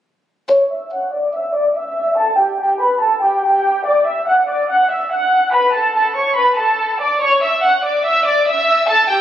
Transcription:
0.50 0.68 C#5 loud
0.50 0.68 C#6 medium
0.71 0.89 E5 medium
0.71 0.89 E6 medium
0.91 1.09 F#5 medium
0.91 1.10 F#6 medium
1.12 1.30 D5 medium
1.12 1.31 D6 medium
1.33 1.51 E5 medium
1.33 1.52 E6 medium
1.54 1.72 D5 medium
1.54 1.73 D6 medium
1.76 2.15 E5 medium
1.76 2.15 E6 medium
2.17 2.36 A4 medium
2.17 2.35 A5 loud
2.38 2.57 G4 medium
2.38 2.56 G5 medium
2.60 2.78 G4 medium
2.60 2.77 G5 medium
2.81 2.99 B4 medium
2.81 2.98 B5 medium
3.01 3.20 A4 medium
3.01 3.19 A5 medium
3.22 3.41 G4 medium
3.22 3.40 G5 medium
3.43 3.83 G4 medium
3.43 3.83 G5 medium
3.85 4.03 D5 loud
3.85 4.04 D6 medium
4.06 4.24 E5 medium
4.06 4.25 E6 medium
4.27 4.45 F#5 medium
4.27 4.46 F#6 medium
4.49 4.66 D5 medium
4.49 4.67 D6 medium
4.69 4.87 F#5 loud
4.69 4.88 F#6 medium
4.90 5.08 E5 medium
4.90 5.08 E6 medium
5.11 5.51 F#5 medium
5.11 5.51 F#6 medium
5.53 5.71 B4 medium
5.53 5.71 B5 loud
5.74 5.92 A4 medium
5.74 5.92 A5 medium
5.95 6.14 A4 medium
5.95 6.13 A5 medium
6.16 6.34 C#5 medium
6.16 6.34 C#6 medium
6.36 6.55 B4 medium
6.36 6.55 B5 medium
6.58 6.98 A4 medium
6.58 6.97 A5 medium
7.00 7.18 D5 medium
7.00 7.19 D6 medium
7.21 7.39 C#5 loud
7.21 7.39 C#6 medium
7.42 7.60 E5 medium
7.42 7.61 E6 medium
7.63 7.81 F#5 medium
7.63 7.81 F#6 medium
7.84 8.02 D5 medium
7.84 8.02 D6 medium
8.05 8.23 E5 medium
8.05 8.23 E6 medium
8.25 8.43 D5 medium
8.25 8.44 D6 medium
8.47 8.86 E5 medium
8.47 8.87 E6 medium
8.89 9.07 A4 medium
8.89 9.07 A5 loud
9.09 9.21 G4 medium
9.09 9.21 G5 medium

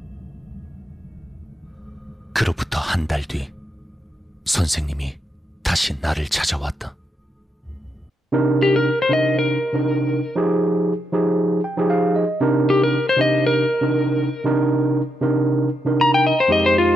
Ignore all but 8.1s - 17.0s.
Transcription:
8.32 8.88 C3 medium
8.32 8.88 D4 medium
8.32 8.88 D#4 medium
8.32 8.89 A#4 medium
8.62 8.74 G4 medium
8.76 8.99 A#4 medium
9.02 9.11 C5 medium
9.09 9.55 C3 medium
9.09 9.56 D4 medium
9.09 9.56 D#4 medium
9.09 9.56 A#4 medium
9.13 9.36 D#5 medium
9.39 10.36 A#4 medium
9.73 10.19 C3 medium
9.73 10.20 D4 medium
9.73 10.20 D#4 medium
9.73 10.20 A#4 medium
10.36 10.92 F3 medium
10.36 10.92 D#4 medium
10.36 10.92 G4 medium
10.36 10.93 G#4 medium
11.12 11.59 F3 medium
11.12 11.59 D#4 medium
11.12 11.60 G4 medium
11.12 11.60 G#4 medium
11.64 11.88 G5 medium
11.77 12.23 F3 medium
11.77 12.23 D#4 medium
11.77 12.24 G4 medium
11.77 12.24 G#4 medium
11.90 12.14 F5 medium
12.16 12.39 D#5 medium
12.40 12.96 C3 medium
12.40 12.96 D4 medium
12.40 12.97 D#4 medium
12.40 12.97 A#4 loud
12.70 12.81 G4 medium
12.83 13.07 A#4 medium
13.09 13.19 C5 medium
13.17 13.63 C3 medium
13.17 13.64 D4 medium
13.17 13.64 D#4 medium
13.17 13.64 G4 medium
13.21 13.44 D#5 medium
13.47 14.44 A#4 medium
13.81 14.27 C3 medium
13.81 14.27 D4 medium
13.81 14.28 D#4 medium
13.81 14.28 A#4 medium
14.44 15.00 C3 medium
14.44 15.00 D4 medium
14.44 15.01 D#4 medium
14.44 15.01 A#4 medium
15.21 15.67 C3 medium
15.21 15.68 D4 medium
15.21 15.68 D#4 medium
15.21 15.68 A#4 medium
15.85 16.31 C3 medium
15.85 16.31 D4 medium
15.85 16.32 D#4 medium
15.85 16.32 A#4 medium
16.01 16.13 A#5 medium
16.14 16.24 G5 medium
16.27 16.38 D#5 medium
16.40 16.50 C5 medium
16.48 16.95 F2 medium
16.48 16.95 G#3 medium
16.48 16.95 D#4 medium
16.48 16.95 G4 medium
16.52 16.64 D#5 medium
16.66 16.76 C5 medium
16.78 16.95 F4 medium

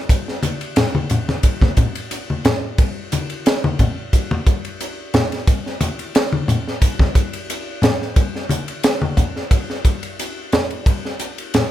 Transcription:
0.09 kick medium
0.09 hi-hat pedal medium
0.09 ride medium
0.28 snare soft
0.43 hi-hat pedal medium
0.43 ride medium
0.43 high conga medium
0.61 ride medium
0.76 snare loud
0.76 hi-hat pedal medium
0.76 ride medium
0.76 low conga medium
0.95 high conga medium
1.10 hi-hat pedal medium
1.10 ride medium
1.10 low conga medium
1.29 snare soft
1.29 high conga medium
1.43 kick medium
1.43 hi-hat pedal medium
1.43 ride medium
1.61 kick medium
1.61 snare soft
1.61 high conga medium
1.77 kick medium
1.77 hi-hat pedal medium
1.77 ride medium
1.77 low conga medium
1.95 ride medium
2.11 hi-hat pedal medium
2.11 ride medium
2.30 high conga medium
2.45 snare loud
2.45 hi-hat pedal medium
2.45 ride medium
2.45 low conga medium
2.78 kick loud
2.78 hi-hat pedal medium
2.78 ride medium
3.12 hi-hat pedal medium
3.12 ride medium
3.12 high conga medium
3.30 ride medium
3.46 snare loud
3.46 hi-hat pedal medium
3.46 ride medium
3.64 high conga medium
3.79 kick medium
3.79 hi-hat pedal medium
3.79 ride medium
3.79 low conga medium
4.13 kick medium
4.13 hi-hat pedal medium
4.13 ride medium
4.31 high conga medium
4.46 kick medium
4.46 hi-hat pedal medium
4.46 ride medium
4.65 ride soft
4.80 hi-hat pedal medium
4.80 ride medium
5.14 snare loud
5.14 hi-hat pedal medium
5.14 ride medium
5.14 low conga medium
5.32 snare soft
5.32 ride medium
5.47 kick loud
5.47 hi-hat pedal medium
5.47 ride medium
5.66 snare soft
5.81 hi-hat pedal medium
5.81 ride medium
5.81 high conga medium
5.99 ride medium
6.15 snare loud
6.15 hi-hat pedal medium
6.15 ride medium
6.32 high conga medium
6.48 hi-hat pedal medium
6.48 ride soft
6.48 low conga medium
6.68 snare soft
6.82 kick medium
6.82 hi-hat pedal medium
6.82 ride medium
6.99 kick medium
6.99 snare soft
6.99 high conga medium
7.15 kick medium
7.15 hi-hat pedal medium
7.15 ride medium
7.33 ride medium
7.50 hi-hat pedal medium
7.50 ride medium
7.82 snare loud
7.82 hi-hat pedal medium
7.82 ride medium
7.82 low conga medium
8.02 snare soft
8.16 kick loud
8.16 hi-hat pedal medium
8.16 ride medium
8.36 snare soft
8.49 hi-hat pedal medium
8.49 ride medium
8.49 high conga medium
8.68 ride medium
8.83 snare loud
8.83 hi-hat pedal medium
8.83 ride medium
9.02 high conga medium
9.17 kick medium
9.17 hi-hat pedal medium
9.17 ride medium
9.17 low conga medium
9.36 snare soft
9.51 kick medium
9.51 hi-hat pedal medium
9.51 ride medium
9.70 snare soft
9.85 kick medium
9.85 hi-hat pedal medium
9.85 ride medium
10.03 ride medium
10.19 hi-hat pedal medium
10.19 ride medium
10.52 snare loud
10.52 hi-hat pedal medium
10.52 ride medium
10.52 low conga medium
10.70 ride soft
10.86 kick loud
10.86 hi-hat pedal medium
10.86 ride medium
11.05 snare soft
11.19 hi-hat pedal medium
11.19 ride medium
11.38 ride medium
11.54 snare loud
11.54 hi-hat pedal medium
11.54 ride medium
11.54 low conga medium

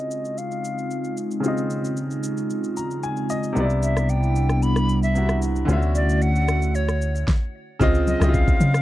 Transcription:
0.00 1.38 C#3 medium
0.00 3.52 C#3 medium
0.00 3.52 G#3 medium
0.00 1.39 C4 medium
0.00 3.52 C4 medium
0.00 3.52 D#4 medium
0.00 1.41 F4 medium
0.00 3.52 F4 medium
0.00 0.39 D#5 medium
0.00 1.42 D#5 medium
0.11 shaker medium
0.25 shaker soft
0.38 1.17 F5 loud
0.38 shaker medium
0.51 shaker soft
0.64 shaker medium
0.78 shaker soft
0.91 shaker medium
1.04 shaker soft
1.17 shaker medium
1.31 shaker medium
1.40 3.50 C#3 medium
1.40 3.52 C4 medium
1.40 shaker medium
1.45 3.53 F4 medium
1.45 3.28 D#5 medium
1.57 shaker soft
1.70 shaker medium
1.85 shaker medium
1.97 shaker medium
2.11 shaker soft
2.23 shaker medium
2.37 shaker soft
2.50 shaker medium
2.64 shaker soft
2.77 3.01 A#5 medium
2.77 shaker medium
2.91 shaker soft
3.03 3.28 G#5 medium
3.03 shaker medium
3.17 shaker soft
3.30 3.54 D#5 medium
3.30 shaker medium
3.43 shaker medium
3.53 5.65 C2 medium
3.53 5.10 C3 medium
3.53 5.66 C3 medium
3.53 5.66 G3 medium
3.53 5.12 B3 medium
3.53 5.66 B3 medium
3.53 5.66 D4 medium
3.53 7.24 E4 medium
3.53 shaker medium
3.58 3.64 D#4 medium
3.58 5.14 D5 medium
3.64 5.15 E4 medium
3.70 shaker soft
3.83 4.11 E5 medium
3.83 shaker medium
3.97 cross-stick medium
3.97 shaker medium
4.09 4.64 G5 medium
4.09 shaker medium
4.23 shaker soft
4.36 shaker medium
4.49 cross-stick medium
4.49 shaker soft
4.62 5.02 B5 loud
4.62 shaker medium
4.76 cross-stick medium
4.76 shaker soft
4.89 shaker medium
5.03 5.39 E5 medium
5.03 shaker soft
5.14 5.68 C3 soft
5.14 5.68 B3 soft
5.14 5.69 E4 soft
5.14 5.70 F#4 medium
5.14 shaker medium
5.29 cross-stick medium
5.29 shaker soft
5.42 shaker medium
5.56 shaker medium
5.65 7.25 D2 medium
5.65 7.23 D3 medium
5.65 7.26 D3 medium
5.65 7.26 A3 medium
5.65 7.24 C#4 medium
5.65 7.26 C#4 medium
5.65 7.26 F#4 medium
5.65 shaker medium
5.70 5.76 F4 medium
5.70 7.27 E5 medium
5.77 7.29 F#4 medium
5.82 shaker soft
5.95 6.23 D5 medium
5.95 shaker medium
6.09 shaker medium
6.22 6.77 F#5 loud
6.22 shaker medium
6.36 shaker soft
6.48 cross-stick medium
6.48 shaker medium
6.62 shaker soft
6.75 7.28 C#5 medium
6.75 shaker medium
6.89 cross-stick medium
6.89 shaker soft
7.02 shaker medium
7.15 shaker soft
7.28 kick loud
7.28 snare medium
7.79 8.16 C#2 loud
7.79 8.12 C#3 medium
7.79 8.13 C4 medium
7.79 8.30 F4 medium
7.79 8.14 F4 medium
7.79 8.30 C5 medium
7.79 8.30 D#5 loud
7.79 8.14 D#5 loud
7.79 kick loud
7.79 low conga medium
7.79 shaker medium
7.95 shaker soft
8.07 8.36 D#5 medium
8.07 high conga medium
8.07 shaker loud
8.20 8.56 C#2 loud
8.20 8.81 C#3 medium
8.20 8.81 C4 medium
8.20 8.28 E4 medium
8.20 8.81 D#5 medium
8.20 cross-stick loud
8.20 high conga medium
8.20 shaker medium
8.29 8.81 F4 medium
8.34 8.81 F5 medium
8.34 kick loud
8.34 shaker medium
8.48 kick loud
8.48 shaker soft
8.60 8.81 C#3 loud
8.60 high conga medium
8.60 shaker loud
8.74 cross-stick medium
8.74 shaker medium

